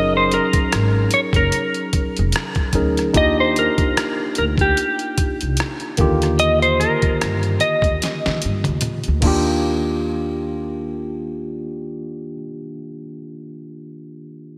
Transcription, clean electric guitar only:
0.00 0.13 D#5 medium
0.17 0.33 C5 medium
0.34 1.16 A#4 medium
1.14 1.20 C#5 medium
1.36 2.12 A#4 medium
3.17 3.37 D#5 medium
3.40 3.55 C5 medium
3.59 4.34 A#4 medium
4.38 4.44 A#4 medium
4.61 5.37 G4 medium
6.40 6.62 D#5 medium
6.62 6.80 C5 medium
6.80 7.63 A#4 medium
7.61 8.78 D#5 medium

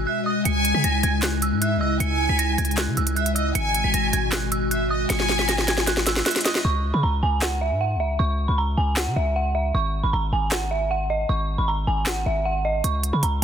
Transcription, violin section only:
0.07 0.25 E5 medium
0.26 0.44 D#5 medium
0.45 1.19 G#5 loud
1.61 1.80 E5 medium
1.81 1.99 D#5 medium
2.00 2.74 G#5 loud
3.17 3.35 E5 medium
3.36 3.54 D#5 medium
3.55 4.29 G#5 loud
4.71 4.90 E5 medium
4.90 5.09 D#5 medium
5.10 5.83 G#5 loud
6.26 6.44 E5 medium
6.45 6.63 D#5 medium

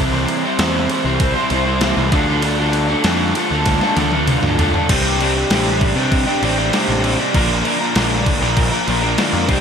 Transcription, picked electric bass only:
0.00 0.25 C2 medium
0.59 0.86 E2 loud
1.05 1.32 C2 medium
1.51 1.92 C2 medium
1.97 2.11 C2 medium
2.12 2.94 D2 loud
3.04 3.32 F2 loud
3.51 3.78 D2 medium
3.97 4.38 D2 loud
4.43 4.70 D2 medium
4.89 5.43 C2 medium
5.50 5.91 A1 medium
5.96 6.23 C3 medium
6.42 6.70 A1 medium
6.88 7.16 A1 medium
7.34 7.62 A#1 medium
7.96 8.23 A#1 medium
8.42 8.69 A#1 loud
8.88 9.15 A#1 loud
9.33 9.47 F2 loud
9.49 9.61 C2 loud

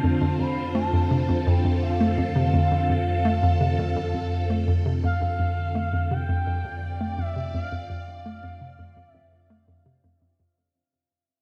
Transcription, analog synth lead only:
0.00 0.41 A5 loud
0.40 0.75 B5 loud
0.76 1.49 A5 loud
1.47 1.82 G5 loud
1.83 4.64 F5 loud
5.04 6.13 F5 loud
6.12 7.20 G5 loud
7.19 7.54 E5 loud
7.55 9.09 F5 loud
9.09 10.00 E5 loud

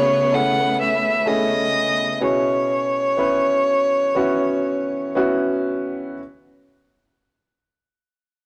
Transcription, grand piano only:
0.00 2.23 C#3 medium
0.00 0.32 A3 medium
0.00 0.33 C#4 medium
0.00 0.33 E4 medium
0.00 0.28 F#4 medium
0.00 0.34 G#4 medium
0.32 1.21 A3 medium
0.32 1.22 C#4 medium
0.32 1.22 E4 medium
0.32 1.22 G#4 medium
1.26 2.16 A3 medium
1.26 2.16 C#4 medium
1.26 2.17 E4 medium
1.26 2.17 G#4 medium
2.20 3.62 B2 medium
2.20 3.12 B3 medium
2.20 3.13 C#4 medium
2.20 3.13 E4 medium
2.20 3.13 G#4 medium
3.17 4.10 B3 medium
3.17 4.11 C#4 medium
3.17 4.11 E4 medium
3.17 4.11 B4 medium
4.15 5.10 B3 medium
4.15 5.11 C#4 medium
4.15 5.11 E4 medium
4.15 5.11 F#4 medium
5.15 6.12 B3 medium
5.15 6.13 C#4 medium
5.15 6.13 E4 medium
5.15 6.13 F#4 medium

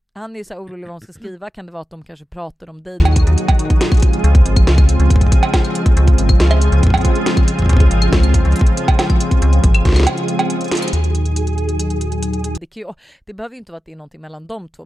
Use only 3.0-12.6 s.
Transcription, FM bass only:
3.00 3.24 D#2 medium
3.27 3.36 D#2 medium
4.24 4.42 C#2 loud
4.46 4.64 G#1 medium
4.67 4.97 C#2 medium
5.00 5.09 C#2 medium
5.97 6.15 C#2 loud
6.18 6.36 G#1 medium
6.40 6.69 C#2 medium
6.72 6.81 C#2 medium
7.69 7.87 C#2 loud
7.91 8.09 G#1 medium
8.13 8.42 C#2 medium
8.45 8.54 C#2 medium
9.42 9.60 C#2 loud
9.64 9.82 G#1 medium
9.85 10.07 C#2 medium
10.93 12.58 D#2 medium

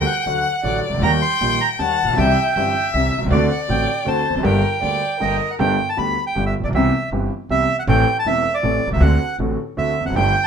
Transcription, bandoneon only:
0.07 0.80 F#5 loud
1.03 1.12 A#5 loud
1.22 1.62 C6 loud
1.61 1.70 A#5 loud
1.79 2.19 A5 loud
2.18 2.90 G5 loud
2.93 3.20 E5 medium
3.32 3.49 D5 medium
3.52 3.60 F#5 medium
3.70 4.09 G5 medium
4.08 4.35 A5 medium
4.36 4.44 A5 medium
4.45 5.37 G5 medium
5.22 5.51 D#5 medium
5.51 5.55 F#5 medium
5.60 5.89 G5 loud
5.89 5.98 A5 medium
5.98 6.25 B5 loud
6.27 6.44 G5 medium
6.46 6.55 E5 medium
6.64 6.68 D5 medium
6.75 7.10 E5 medium
7.51 7.77 E5 loud
7.79 7.83 F#5 medium
7.89 8.17 G5 loud
8.19 8.27 A5 loud
8.27 8.55 E5 loud
8.54 8.89 D5 medium
8.93 9.02 E5 medium
9.01 9.36 F#5 loud
9.78 10.04 E5 medium
10.06 10.15 F#5 medium
10.16 10.45 G5 loud

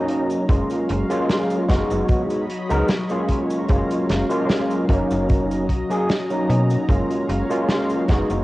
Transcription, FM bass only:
0.49 0.63 F#1 loud
0.90 1.04 F#1 loud
1.70 1.84 F#1 medium
1.91 2.04 F#1 medium
2.71 2.83 C#2 medium
3.70 3.84 F#1 loud
4.10 4.24 F#1 loud
4.89 5.03 F#1 medium
5.11 5.71 F#1 medium
5.69 5.83 B1 medium
6.50 6.77 B2 medium
6.89 7.03 F#1 loud
7.29 7.43 F#1 loud
8.09 8.24 F#1 medium
8.31 8.43 F#1 medium

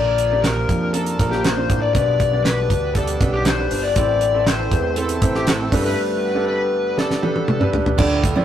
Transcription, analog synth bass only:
0.00 0.66 A#1 medium
0.69 1.16 F2 medium
1.19 1.66 A#1 loud
1.70 1.93 A1 medium
1.95 2.72 B1 loud
2.70 3.17 D2 medium
3.21 3.68 B1 medium
3.71 3.95 G1 medium
3.96 4.68 A1 medium
4.71 5.18 E2 loud
5.22 5.69 A1 medium
5.72 5.96 G1 loud
7.99 8.34 D2 loud
8.36 8.44 F2 medium

